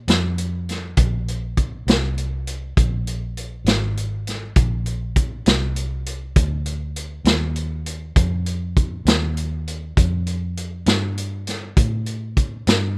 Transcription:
0.08 F2, snare, closed hi-hat
0.38 closed hi-hat
0.69 snare, closed hi-hat
0.97 A#1, kick, closed hi-hat
1.28 closed hi-hat
1.57 kick, closed hi-hat
1.87 C2, snare, closed hi-hat
2.18 closed hi-hat
2.47 closed hi-hat
2.77 A#1, kick, closed hi-hat
3.07 closed hi-hat
3.37 closed hi-hat
3.65 G#1, snare, closed hi-hat
3.97 closed hi-hat
4.27 snare, closed hi-hat
4.56 A#1, kick, closed hi-hat
4.86 closed hi-hat
5.16 kick, closed hi-hat
5.46 C2, snare, closed hi-hat
5.76 closed hi-hat
6.06 closed hi-hat
6.36 D2, kick, closed hi-hat
6.66 closed hi-hat
6.96 closed hi-hat
7.25 D#2, snare, closed hi-hat
7.56 closed hi-hat
7.86 closed hi-hat
8.16 F2, kick, closed hi-hat
8.46 closed hi-hat
8.77 kick, closed hi-hat
9.05 D#2, snare, closed hi-hat
9.37 closed hi-hat
9.67 closed hi-hat
9.97 F2, kick, closed hi-hat
10.27 closed hi-hat
10.57 closed hi-hat
10.86 G2, snare, closed hi-hat
11.18 closed hi-hat
11.47 snare, closed hi-hat
11.77 A2, kick, closed hi-hat
12.06 closed hi-hat
12.37 kick, closed hi-hat
12.67 G2, snare, closed hi-hat

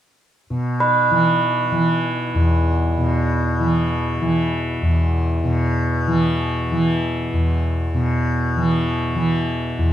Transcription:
0.50 B2
0.80 B4
1.11 E3
1.72 E3
2.35 E2
2.97 B2
3.60 E3
4.21 E3
4.82 E2
5.44 B2
6.07 E3
6.71 E3
7.33 E2
7.94 B2
8.57 E3
9.15 E3
9.78 E2

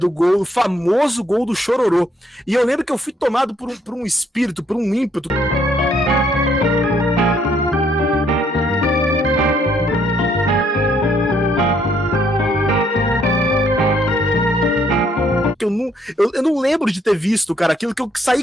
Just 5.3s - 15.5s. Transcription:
Already playing: C2 G#3 D#4 F#4 C5
5.36 C5
5.50 C#2 F3 C#4 C5
5.55 C#5
5.78 F3 C#4 F4 D#5
5.91 C2 D#5
6.06 C2 F3 G#3 C4 C#4 F4 G#4 C5
6.10 C#5
6.34 C#2 F3 C#4 C5
6.47 C5
6.61 A#1 G#3 D4 A#4
6.83 G#4
6.89 A#1 G#3 D4 A#4
7.00 A#4
7.17 F3 G#3 A#3 D4 F4 G#4
7.37 F4
7.44 D2 G#3 D4 F4 G#4
7.72 D#2 D#3 D4 G4
7.99 D#3 D4 G4
8.13 D2
8.27 D#3 A#3 D4 G4 A#4
8.53 D#2 D#3 A#3 D4 G4
8.69 G2
8.81 D#2 D#3 C4 D4 G4 D5
9.09 D#3 D4 G4
9.24 D2 C5
9.36 D2 D#3 A#3 D4 G4
9.64 G#1 D#3 D4 G4
9.80 A1
9.88 G#3 D4 A4
9.92 A#1 A#4
10.19 G#3 D4 F4 A#4
10.35 G1
10.46 F3 G#3 A#3 D4 G#4 A#4
10.74 G#1 G#3 C4 D4 A#4
10.89 C2
11.02 A#1 G#3 D4 A#4
11.29 A#1 G#3 D4 G4 A#4
11.56 F#1 F3 G#3 A#3 D4 F4 G#4 A#4
11.84 G1 G#3 D4 F4 A#4
12.12 G#1 G#3 G4 C5
12.39 G#3 D#4 G4 C5
12.54 G1
12.66 D#3 G#3 C4 G4 A#4 C5
12.95 G#1 G#3 A#3 G4 C5
13.09 C2
13.23 A#1 G#3 C4 G4 C5 D5
13.50 G#1 G#3 G4 C5
13.66 C5
13.78 G#1 D#3 G#3 C4 D#4 G4 C5
14.07 G#3 G4 A#4 C5
14.20 G1
14.34 A#1 G#3 D4 A#4
14.62 G#3 D4 A#4
14.76 C2
14.89 F3 G#3 A#3 D4 F4 G#4 A#4
15.16 D2 G#3 C4 D4 A#4
15.30 A#1
15.44 A#1 G#3 D4 A#4

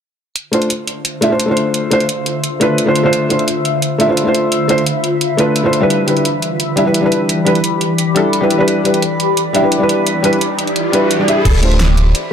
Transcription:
0.36 D3 F4 C5 E5, closed hi-hat
0.52 A3 D4 F4 C5, closed hi-hat
0.62 closed hi-hat
0.70 closed hi-hat
0.87 closed hi-hat
1.05 closed hi-hat
1.21 A3 D4 F4 E5, closed hi-hat
1.30 A3 D4 F4 C5
1.40 closed hi-hat
1.46 A3 D4 F4
1.51 C5
1.57 closed hi-hat
1.74 closed hi-hat
1.91 A3 D4 F4 C5, closed hi-hat
2.00 closed hi-hat
2.09 closed hi-hat
2.26 closed hi-hat
2.44 closed hi-hat
2.60 A3 D4 F4 B4, closed hi-hat
2.78 closed hi-hat
2.86 A3 D4 F4 C5
2.96 closed hi-hat
3.03 A3 D4 F4 C5
3.13 B5, closed hi-hat
3.29 A3 D4 F4 C5, closed hi-hat
3.39 closed hi-hat
3.48 closed hi-hat
3.65 closed hi-hat
3.82 closed hi-hat
3.98 A3 D4 F4 E5, closed hi-hat
4.07 A3 D4 F4 C5
4.17 closed hi-hat
4.23 A3 D4 F4
4.28 C5
4.35 closed hi-hat
4.52 closed hi-hat
4.68 A3 D4 F4 C5, closed hi-hat
4.78 closed hi-hat
4.86 closed hi-hat
5.04 closed hi-hat
5.21 closed hi-hat
5.37 A3 D4 F4 B4, closed hi-hat
5.56 closed hi-hat
5.63 A3 D4 F4 C5
5.73 closed hi-hat
5.81 G3 D4 E4 B4
5.90 E3 G4 D5, closed hi-hat
6.06 G3 D4 E4 B4, closed hi-hat
6.17 closed hi-hat
6.25 closed hi-hat
6.42 closed hi-hat
6.60 closed hi-hat
6.76 G3 D4 E4 E5, closed hi-hat
6.85 G3 D4 E4 B4
6.94 closed hi-hat
7.01 G3 D4 E4
7.06 B4
7.12 closed hi-hat
7.29 closed hi-hat
7.45 G3 D4 E4 B4, closed hi-hat
7.55 closed hi-hat
7.64 closed hi-hat
7.81 closed hi-hat
7.98 closed hi-hat
8.15 G3 D4 E4 A4, closed hi-hat
8.33 closed hi-hat
8.41 G3 D4 E4 B4
8.51 closed hi-hat
8.58 G3 D4 E4 B4
8.68 closed hi-hat, riser
8.84 G3 D4 E4 B4, closed hi-hat
8.94 closed hi-hat
9.02 closed hi-hat
9.20 closed hi-hat
9.37 closed hi-hat
9.53 G3 D4 E4 E5, closed hi-hat
9.62 G3 D4 E4 B4
9.72 closed hi-hat
9.78 G3 D4 E4
9.83 B4
9.89 closed hi-hat
10.06 closed hi-hat
10.22 G3 D4 E4 B4, closed hi-hat
10.33 closed hi-hat
10.41 closed hi-hat
10.59 closed hi-hat
10.67 closed hi-hat
10.76 closed hi-hat
10.92 G3 D4 E4 B4, closed hi-hat
11.11 closed hi-hat
11.18 G3 D4 E4 D5
11.27 G3 D4 E4 E5, closed hi-hat
11.45 D1 F4 C5 E5, kick, closed hi-hat, crash
11.61 A3 D4 F4 C5, closed hi-hat
11.72 closed hi-hat
11.80 snare, closed hi-hat
11.97 closed hi-hat
12.15 closed hi-hat

